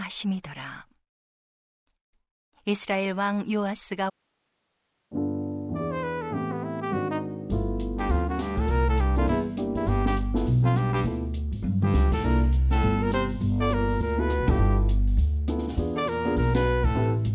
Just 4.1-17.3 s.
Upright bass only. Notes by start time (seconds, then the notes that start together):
7.50 G1
8.09 D2
8.67 C2
9.26 G1
9.74 D2
9.86 G1
10.46 B1
11.03 D2
11.52 G#1
11.62 G2
11.93 C#2
12.23 C2
12.82 G1
13.41 G1
13.99 D2
14.39 B1
14.48 F#1
14.58 G1
15.17 D2
15.76 E2
16.36 B1
16.95 A1
17.25 G#1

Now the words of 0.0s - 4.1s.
하심이더라. 이스라엘 왕 요아스가